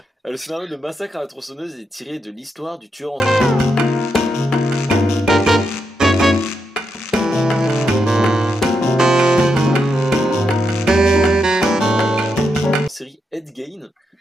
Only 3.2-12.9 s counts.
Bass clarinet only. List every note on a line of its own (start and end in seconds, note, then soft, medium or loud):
3.20 3.37 G#2 medium
3.42 4.02 C#3 medium
4.34 4.86 C#3 medium
4.91 5.25 G2 loud
5.27 5.41 G2 medium
5.47 5.60 G2 loud
6.02 6.16 F#2 loud
6.21 6.35 F#2 medium
7.33 7.85 C3 medium
7.89 8.76 G#2 loud
8.82 9.34 C3 medium
9.38 10.25 C#3 loud
10.31 10.83 G#2 medium
10.87 11.48 E2 medium
11.80 12.32 A2 medium
12.36 12.88 D3 medium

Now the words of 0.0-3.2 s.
Euh, Le scénario de Massacre à la tronçonneuse est tiré de l'histoire du tueur en